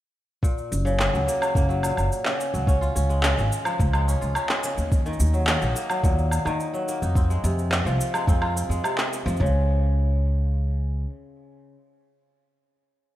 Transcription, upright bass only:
0.72 1.07 F#1 medium
1.14 1.23 C#2 medium
1.55 1.91 F#1 medium
1.98 2.07 F#1 medium
2.54 2.89 C#2 medium
2.96 3.31 C#2 medium
3.38 3.48 G#1 medium
3.80 4.15 C#2 medium
4.22 4.32 C#2 medium
4.78 5.13 D#2 medium
5.20 5.56 D#2 loud
5.62 5.72 A#1 medium
6.04 6.40 D#2 medium
6.45 6.56 D#2 medium
7.02 7.38 F2 medium
7.44 7.80 F2 medium
7.85 7.96 C2 medium
8.28 8.64 F2 medium
8.69 8.80 F2 medium
9.26 9.36 F2 loud
9.40 11.04 C#2 medium

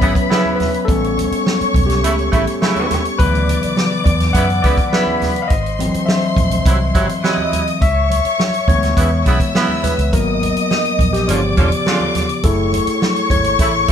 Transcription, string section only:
0.00 0.84 B4 medium
0.00 0.84 B5 medium
0.87 2.57 C#5 medium
0.87 2.57 C#6 medium
2.61 3.18 C#5 medium
2.61 3.18 C#6 medium
3.19 4.89 D5 medium
3.19 4.89 D6 loud
4.93 5.49 B4 medium
4.93 5.49 B5 medium
5.50 7.20 C5 medium
5.50 7.20 C6 medium
7.23 7.80 D#5 medium
7.23 7.80 D#6 medium
7.81 9.23 C#5 medium
7.81 9.23 C#6 medium
9.25 10.11 E5 medium
9.25 10.11 E6 medium
10.12 11.26 D#5 medium
10.12 11.26 D#6 medium
11.28 12.41 D5 medium
11.28 12.41 D6 medium
12.44 13.92 C#5 medium
12.44 13.92 C#6 loud

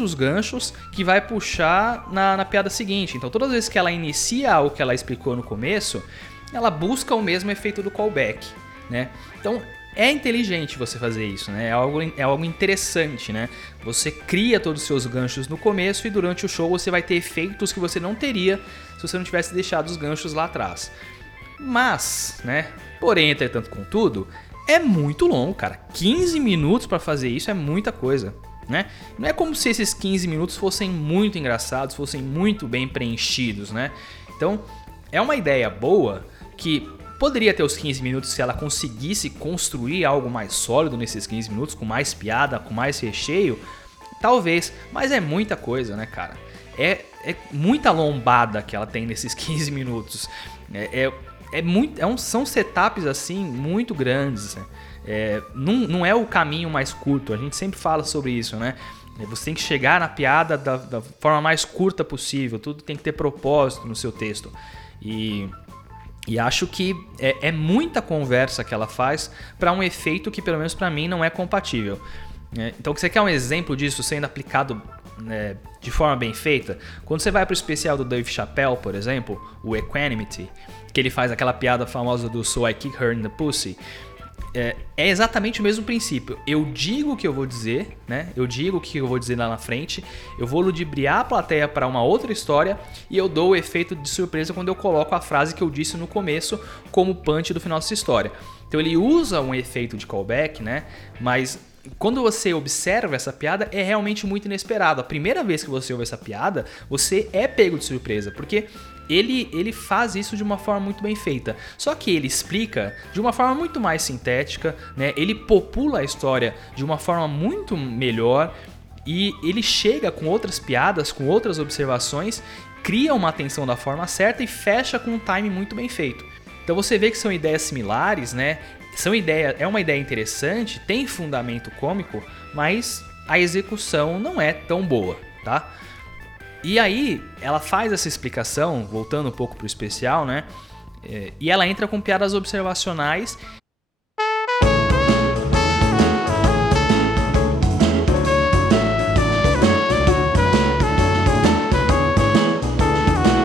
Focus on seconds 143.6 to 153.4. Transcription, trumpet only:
144.19 144.44 A4 medium
144.48 144.63 B4 medium
144.65 144.90 C#5 loud
144.92 145.34 C#5 loud
145.55 145.94 A4 loud
145.92 146.31 F#4 medium
146.30 146.49 E4 medium
146.48 146.74 G#4 medium
146.75 147.33 A4 loud
148.27 148.68 C#5 medium
148.72 149.19 E5 medium
149.18 149.57 D5 loud
149.55 149.65 B4 medium
149.64 149.94 C#5 loud
149.92 150.12 D5 medium
150.10 150.36 C#5 medium
150.37 150.84 B4 loud
150.83 151.29 A4 medium
151.28 151.47 G#4 medium
151.46 151.72 A4 medium
151.73 151.92 B4 medium
151.91 152.17 C#5 medium
152.18 152.59 C#5 medium
152.81 153.18 A4 medium
153.17 153.44 F#4 medium

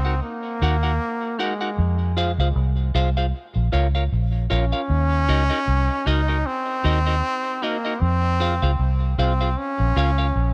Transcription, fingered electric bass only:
0.00 0.20 C#2 medium
0.62 0.98 D#2 medium
1.78 2.36 F2 loud
2.38 2.54 C#2 medium
2.56 2.92 C2 loud
2.95 3.31 C2 medium
3.56 3.71 A#1 medium
3.73 4.10 C#2 loud
4.12 4.49 A#1 medium
4.51 4.72 A#1 medium
4.90 5.26 D#2 loud
5.29 5.49 C#2 loud
5.67 5.88 C2 loud
6.06 6.43 C#2 medium
6.85 7.21 D#2 loud
8.02 8.59 F2 loud
8.62 8.78 C#2 medium
8.79 9.16 C2 loud
9.18 9.54 C2 loud
9.80 9.95 A#1 loud
9.96 10.32 C#2 loud
10.36 10.54 A#1 medium

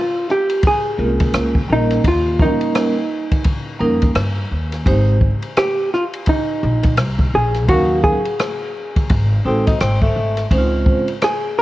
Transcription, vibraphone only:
0.98 1.50 G#3 medium
0.98 1.50 A#3 medium
0.98 1.06 C4 soft
0.98 1.51 F4 medium
0.98 1.51 A#4 medium
1.05 1.54 C#4 soft
1.68 1.95 G3 medium
1.68 1.95 A#3 medium
1.68 1.96 C#4 soft
1.68 1.96 D#4 soft
1.68 1.96 A#4 medium
2.38 2.47 F3 medium
2.38 2.92 A#3 medium
2.38 2.92 C#4 medium
2.38 2.92 D#4 medium
2.38 2.92 A#4 medium
2.45 2.94 G3 medium
3.79 4.07 G3 medium
3.79 4.07 A#3 medium
3.79 4.07 C#4 medium
3.79 4.07 D#4 medium
3.79 4.08 A#4 medium
4.86 5.13 G#3 medium
4.86 5.13 C4 medium
4.86 5.13 D#4 medium
4.86 5.13 G4 medium
4.86 5.14 C5 medium
7.68 8.12 F#3 medium
7.68 8.12 C#4 medium
7.68 8.13 D#4 medium
7.68 8.13 A#4 medium
7.68 8.13 F5 medium
9.44 9.72 G#3 medium
9.44 9.72 C4 medium
9.44 9.72 D#4 medium
9.44 9.72 F#4 medium
9.44 9.73 A4 medium
10.51 11.03 G#3 medium
10.51 11.03 C4 medium
10.51 11.03 C#4 medium
10.51 10.59 D#4 soft
10.51 11.04 C5 medium
10.58 11.07 F4 medium

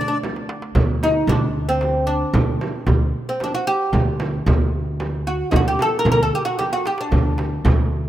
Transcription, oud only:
0.01 0.07 D4 medium
0.08 0.14 D4 medium
1.03 1.29 D#4 medium
1.29 1.68 D4 medium
1.69 2.06 C4 medium
2.07 2.92 D4 medium
3.29 3.43 C4 medium
3.44 3.54 D4 medium
3.55 3.67 F#4 medium
3.67 4.37 G4 medium
5.27 5.51 F#4 medium
5.51 5.55 D#4 medium
5.56 5.66 F#4 medium
5.68 5.81 G4 medium
5.82 5.99 A4 loud
5.99 6.10 A#4 loud
6.12 6.22 A#4 loud
6.23 6.34 A4 medium
6.35 6.45 G4 medium
6.45 6.57 F#4 medium
6.59 6.72 G4 medium
6.73 6.85 F#4 medium
6.87 7.00 G4 medium
7.01 7.81 D4 medium

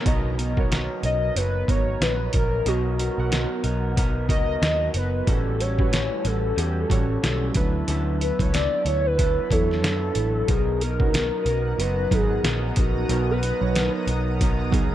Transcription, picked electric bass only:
0.06 0.87 B1 medium
1.03 1.29 B1 medium
1.36 1.62 F#1 medium
1.68 1.95 G#1 medium
2.01 2.27 A#1 medium
2.34 2.60 A#1 medium
2.66 3.08 B1 medium
3.18 3.44 B1 medium
3.64 4.29 B1 loud
4.29 4.55 C#2 medium
4.62 4.88 D#2 medium
4.94 5.21 F#1 medium
5.27 6.08 A1 medium
6.25 6.51 A1 medium
6.57 6.84 E2 loud
6.90 7.16 A1 medium
7.23 7.49 B1 medium
7.55 7.81 D2 loud
7.88 8.30 D2 medium
8.39 8.66 C#2 medium
8.85 9.38 D2 medium
9.51 9.83 E2 medium
9.83 10.09 F#2 medium
10.16 10.42 A1 medium
10.49 11.29 B1 medium
11.46 11.72 B1 medium
11.79 12.05 F#1 loud
12.11 12.38 G#1 medium
12.44 12.70 A#1 medium
12.77 13.03 A#1 medium
13.09 13.51 B1 loud
13.62 13.88 B1 medium
14.07 14.72 B1 medium
14.72 14.95 C#2 medium

